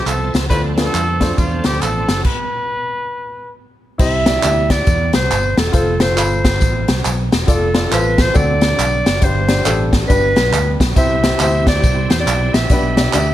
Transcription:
Already playing: F3 C4 A4 E5
0.06 C2 A4, clap, closed hi-hat, tambourine
0.34 C#2, snare, closed hi-hat, tambourine
0.49 D2 D3 E3 A3 C4 D4 F4 A4 B4 C5, kick, closed hi-hat, tambourine
0.56 F3
0.76 A3 D4 F4 A4 B4, snare, closed hi-hat, tambourine
0.94 F2, clap, closed hi-hat, tambourine
1.20 A3 D4 F4 C5, kick, snare, closed hi-hat, tambourine
1.38 E2 F4, kick, closed hi-hat, tambourine
1.64 D2 G4, snare, closed hi-hat, tambourine
1.81 A1 A4, clap, closed hi-hat, tambourine
2.08 F#1, snare, closed hi-hat, tambourine
2.24 B4, kick, crash
3.98 C2 C3 E4 G4 C5 E5, kick, crash, tambourine
4.26 E4 G4 D5, snare, closed hi-hat, tambourine
4.42 D2 D4 G4 D5, clap, closed hi-hat, tambourine
4.47 E4
4.70 D5, kick, snare, closed hi-hat, tambourine
4.87 E2, kick, closed hi-hat, tambourine
5.13 C2 C5, snare, closed hi-hat, tambourine
5.31 G1, clap, closed hi-hat, tambourine
5.57 E1 A4, snare, closed hi-hat, tambourine
5.72 F1 F4 A4 C5, kick, closed hi-hat, tambourine
6.00 F4 A4 C5, snare, closed hi-hat, tambourine
6.16 G1 F4 A4 B5, clap, closed hi-hat, tambourine
6.45 kick, snare, closed hi-hat, tambourine
6.61 A1, kick, closed hi-hat, tambourine
6.88 C2, snare, closed hi-hat, tambourine
7.05 B1, clap, closed hi-hat, tambourine
7.32 E1, snare, closed hi-hat, tambourine
7.47 F1 F4 A4 D5, kick, closed hi-hat, tambourine
7.74 F4 A4 D5, snare, closed hi-hat, tambourine
7.91 A1 F4 A4 B4 C5, clap, closed hi-hat, tambourine
8.18 C5, kick, snare, closed hi-hat, tambourine
8.34 D2 D3 C4 D4 F#4 A4 D5, kick, closed hi-hat, tambourine
8.61 snare, closed hi-hat, tambourine
8.79 B1, clap, closed hi-hat, tambourine
9.06 F#1, snare, closed hi-hat, tambourine
9.21 G1 G2 D4 G4 C5, kick, closed hi-hat, tambourine
9.49 D4 G4 D5, snare, closed hi-hat, tambourine
9.65 A1 D4 G4 A4, clap, closed hi-hat, tambourine
9.93 kick, snare, closed hi-hat, tambourine
10.07 G1 G2 D4 G4 B4, kick, closed hi-hat, tambourine
10.36 B1, snare, closed hi-hat, tambourine
10.52 D2, clap, closed hi-hat, tambourine
10.80 B1, kick, snare, closed hi-hat, tambourine
10.96 C2 C3 C4 E4 G4 C5 E5, kick, closed hi-hat, tambourine
11.24 E4 G4 C5, snare, closed hi-hat, tambourine
11.40 D2 E4 G4 C5 E5, clap, closed hi-hat, tambourine
11.67 D5, kick, snare, closed hi-hat, tambourine
11.84 C2, kick, closed hi-hat, tambourine
12.10 E2 C5, snare, closed hi-hat, tambourine
12.20 D5
12.27 B1, clap, closed hi-hat, tambourine
12.54 A#1 E5, snare, closed hi-hat, tambourine
12.70 B1 B2 A#3 D4 G4 B4, kick, closed hi-hat, tambourine
12.76 B3
12.97 D4 G4 D5, snare, closed hi-hat, tambourine
13.13 D2 D4 G4 D5 E5, clap, closed hi-hat, tambourine

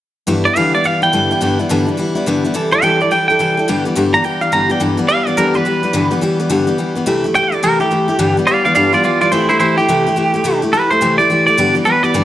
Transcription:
0.27 G2 D3 E3 G3 B3 E4
0.45 E3 G3 B3 E4 D5
0.56 G2 D3 E3 G3 B3 E4 F5
0.75 E3 G3 B3 E4 D5
0.84 E3 G3 B3 E4 F5
1.02 E3 G3 B3 E4 G5
1.13 G2 D3 E3 G3 B3 E4
1.31 E3 G3 B3 E4
1.41 G2 D3 E3 G3 B3 E4
1.59 E3 G3 B3 E4
1.69 G2 D3 E3 G3 B3 E4
1.87 E3 G3 B3 E4
1.97 E3 G3 B3 E4
2.15 E3 G3 B3 E4
2.26 G2 D3 E3 G3 B3 E4
2.44 E3 G3 B3 E4
2.54 C3 E3 G3 E4 A4
2.72 G3 E4 A4 D5
2.82 C3 E3 G3 E4 A4 G5
3.01 G3 E4 A4 D5
3.11 E3 G3 E4 A4 G5
3.28 G3 E4 A4 G5
3.39 C3 E3 G3 E4 A4
3.57 G3 E4 A4
3.68 G2 D3 E3 G3 B3 G4
3.85 E3 G3 B3 G4
3.96 G2 D3 E3 G3 B3 G4
4.13 E3 G3 B3 G4 A#5
4.24 E3 G3 B3 G4 G5
4.41 E3 G3 B3 G4 F5
4.52 G2 D3 E3 G3 B3 G4 A#5
4.69 E3 G3 B3 G4 G5
4.80 G2 D3 E3 G3 B3 G4
4.97 E3 G3 B3 G4
5.08 E3 G3 B3 G4 F5
5.27 E3 G3 B3 G4 D5
5.37 G2 D3 E3 G3 B3 G4 A#4
5.54 E3 G3 B3 G4 B4
5.65 E3 G3 B3 G4
5.83 E3 G3 B3 G4
5.93 G2 D3 E3 G3 B3 G4
6.11 E3 G3 B3 G4
6.21 E3 G3 B3 G4
6.40 E3 G3 B3 G4
6.50 G2 D3 E3 G3 B3 G4
6.67 E3 G3 B3 G4
6.78 E3 G3 B3 G4
6.95 E3 G3 B3 G4
7.06 C3 E3 A3 E4 G4
7.24 A3 E4 G4
7.35 E3 A3 E4 G4 G5
7.52 A3 E4 G4 D5
7.63 C3 E3 A3 E4 G4 A#4
7.80 A3 E4 G4
7.91 E3 A3 E4 G4
8.08 A3 E4 G4
8.19 G2 D3 E3 G3 B3 G4
8.37 E3 G3 B3 G4
8.47 E3 G3 B3 G4 D5 F5
8.65 E3 G3 B3 G4 D5 F5
8.75 G2 D3 E3 G3 B3 G4 D5 F5
8.93 E3 G3 B3 F4 G4 D5
9.03 E3 G3 B3 F4 G4 D5
9.21 E3 G3 B3 F4 G4 D5
9.32 C3 E3 A3 E4 G4 C5
9.49 A3 E4 G4 C5
9.59 E3 A3 E4 G4 C5
9.78 A3 E4 G4
9.89 C3 E3 A3 E4 G4
10.07 A3 E4 G4
10.16 E3 A3 E4 G4
10.34 A3 E4 G4
10.44 C3 E3 A3 E4 G4
10.62 A3 E4 G4
10.73 E3 A3 E4 G4 B4
10.91 A3 E4 G4 C5
11.01 C3 E3 A3 E4 G4
11.18 A3 E4 G4 D5
11.30 E3 A3 E4 G4
11.47 A3 E4 G4 D5
11.58 G2 D3 E3 G3 B3 G4
11.75 E3 G3 B3 G4
11.85 E3 G3 B3 G4 B4
12.03 E3 G3 B3 G4 D5
12.14 G2 D3 E3 G3 B3 G4

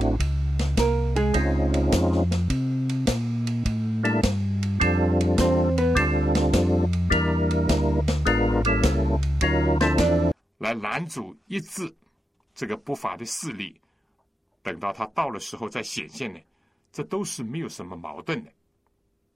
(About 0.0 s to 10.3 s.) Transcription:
Already playing: A1 A3 C4 D4 E4 F#4
0.01 ride
0.20 C#2, kick, ride
0.59 snare, ride
0.77 C2 A#3 A#4, kick, snare, hi-hat pedal, ride
1.16 G#3 G#4, ride
1.34 C#2 G#3 C4 C#4 D#4 F4, kick, ride
1.74 ride
1.92 F2, kick, snare, hi-hat pedal, ride
2.12 snare
2.31 snare, ride
2.50 C3, kick, ride
2.89 ride
3.07 A#2, kick, snare, hi-hat pedal, ride
3.47 ride
3.65 A2, kick, ride
4.03 G3 A#3 D4 E4 A4, ride
4.23 G2, kick, snare, hi-hat pedal, ride
4.63 ride
4.80 F2 G3 C4 D4 F4 A4, kick, ride
5.21 ride
5.38 E2 C4 C5, kick, snare, hi-hat pedal, ride
5.78 B3 B4, ride
5.95 D2 G3 C4 D4 F4 A4, kick, ride
6.35 snare, ride
6.53 F2, kick, snare, hi-hat pedal, ride
6.93 ride
7.10 E2 G3 A#3 D4 E4 A#4, kick, ride
7.50 ride
7.69 D2, kick, snare, hi-hat pedal, ride
8.08 snare, ride
8.26 A1 G#3 B3 D4 F4 A#4, kick, ride
8.65 G3 A#3 C#4 E4 A4, ride
8.83 C#2, kick, snare, hi-hat pedal, ride
9.23 ride
9.41 D2 F#3 C#4 D#4 F4 A#4, kick, ride
9.81 F3 C4 D4 E4 A4, snare, ride
9.98 E2 D4 D5, kick, snare, hi-hat pedal, ride

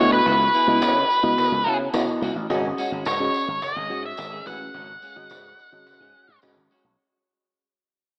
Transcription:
Already playing: B3
0.00 D2 E4 F#4 C#5 D#5
0.12 B4, muted clean electric guitar stroke, cajon slap
0.26 C#2 B3 E4 F#4, cajon bass, tambourine
0.41 cajon slap
0.54 B3 E4 G#4, cajon slap, tambourine
0.67 C#2 B3 E4 F#4 G#4 D#5
0.82 C#3, muted clean electric guitar stroke, cajon bass, cajon slap, tambourine
0.96 muted clean electric guitar stroke, cajon slap
1.10 cajon slap, tambourine
1.23 C#2 B3 E4 F#4 D#5, muted clean electric guitar stroke, cajon slap
1.38 muted clean electric guitar stroke, cajon bass, tambourine
1.52 C#2, muted clean electric guitar stroke, cajon slap
1.65 C#3 B3 E4 F#4, cajon slap
1.80 muted clean electric guitar stroke, cajon slap
1.93 C#3 B3 E4 F#4 D#5, cajon bass, cajon slap, tambourine
2.08 muted clean electric guitar stroke, cajon slap
2.22 C#2 B3 E4 F#4, cajon slap, tambourine
2.35 A1, muted clean electric guitar stroke, cajon slap
2.50 G#1 G#3 C#4 F#4 G#4 D#5, cajon bass, tambourine
2.64 cajon slap
2.78 G#3 C#4 F#4, cajon slap, tambourine
2.91 G#1 G#3 C#4 F#4, cajon slap
3.05 G#2 C#5, muted clean electric guitar stroke, cajon bass, cajon slap, tambourine
3.20 C#4 F#4 G#4 D#5, muted clean electric guitar stroke, cajon slap
3.34 cajon slap, tambourine
3.48 G#1, muted clean electric guitar stroke
3.62 D#5, muted clean electric guitar stroke, cajon bass, tambourine
3.76 G#1 G#3 C#4 G#4, cajon slap
3.90 G#2 G#3 C#4 F#4 G#4 D#5, cajon slap
4.04 E5, muted clean electric guitar stroke, cajon slap
4.17 G#1, muted clean electric guitar stroke, cajon bass, cajon slap, tambourine
4.32 G#3 C#4 G#4, cajon slap
4.46 A1 G#3 C#4 F#4 G#4 B4 F#5, tambourine
4.61 muted clean electric guitar stroke, cajon slap
4.74 G#1 G#3 C#4 F#4, cajon bass, tambourine
4.89 cajon slap
5.02 G#3 C#4 G#4, cajon slap, tambourine
5.16 G#1 G#3 C#4 F#4 G#4 D#5, cajon slap
5.30 G#2, muted clean electric guitar stroke, cajon bass, cajon slap, tambourine
5.44 muted clean electric guitar stroke, cajon slap
5.58 D#5, cajon slap, tambourine
5.72 G#1 C#4 F#4 G#4 D#5, muted clean electric guitar stroke
5.87 F#5, muted clean electric guitar stroke, cajon bass, tambourine
6.00 G#2 G#3 C#4 G#4, cajon slap
6.14 G#3 C#4 F#4 G#5, cajon slap
6.28 G#2, muted clean electric guitar stroke
6.42 G#2 C#4 F#4 G#4 D#5 B5, cajon bass, cajon slap, tambourine
6.56 G#1, muted clean electric guitar stroke, cajon slap
6.70 G#3 C#4 F#4 C#6, tambourine
6.84 B1, muted clean electric guitar stroke, cajon slap

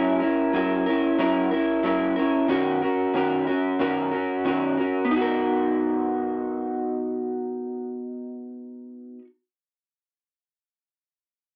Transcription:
Already playing: F#3 C#4 E4 A#4
0.20 C#4 E4 A#4
0.53 F#3 C#4 E4 A#4
0.86 C#4 E4 A#4
1.19 F#3 C#4 E4 A#4
1.51 C#4 E4 A#4
1.83 F#3 C#4 E4 A#4
2.16 C#4 E4 A#4
2.48 D#3 C#4 F#4 A#4
2.82 C#4 F#4 A#4
3.14 D#3 C#4 F#4 A#4
3.47 C#4 F#4 A#4
3.79 D#3 C#4 F#4 A#4
4.11 C#4 F#4 A#4
4.45 D#3 C#4 F#4 A#4
4.77 C#4 F#4 A#4
5.05 B3
5.11 D#4
5.16 F#4
5.21 A#4

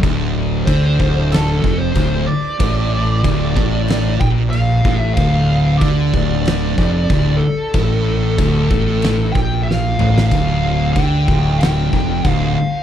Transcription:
0.03 D1 D2, kick, crash
0.66 D2 D3 C5, kick, crash
0.99 D1 D2, kick
1.32 A4, snare, crash
1.63 F1 F2, kick
1.79 C5
1.95 D1 D2, kick, crash
2.27 D5
2.60 A1 A2, kick, crash
3.23 D1 D2, kick, crash
3.56 A1 A2, kick
3.88 snare, crash
4.20 A#1 A#2 G5, kick
4.50 F5, crash
4.85 A1 A2, kick
4.98 E5
5.14 D1 D2 F5, kick, crash
5.78 D5, kick, crash
5.82 D2 D3
6.14 D1 D2, kick
6.42 D5, crash
6.48 snare
6.78 F1 F2, kick
7.10 D1 D2, kick, crash
7.37 A4
7.74 A1 A2, kick, crash
8.38 D1 D2, kick, crash
8.70 A1 A2, kick
9.02 snare, crash
9.32 A#1 A#2 G5, kick
9.63 F5
9.71 snare
9.99 A1 A2, mid tom
10.18 snare
10.27 F5
10.31 D1 D2, kick, crash
10.93 D2 D3 G5, kick, crash
11.28 D1 D2, kick
11.59 G5, snare, crash
11.91 F1 F2, kick
12.24 D1 D2, kick, crash
12.30 F5
12.55 F5

